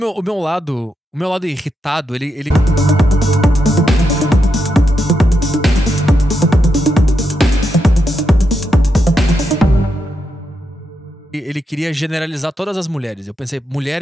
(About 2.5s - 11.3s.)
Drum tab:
HH |xxoxxxoxxxoxxxox|xxoxxxoxxxoxxxox|xxoxxxoxxxoxxxox|xxoxxxoxxxoxxxox|
SD |------------o---|------------o---|------------o---|------------o---|
FT |----------------|----------------|----------------|----------------|
BD |o---o---o---o---|o---o---o---o---|o---o---o---o---|o---o---o-o-o---|

HH |----------------|
SD |----------------|
FT |o---------------|
BD |o---------------|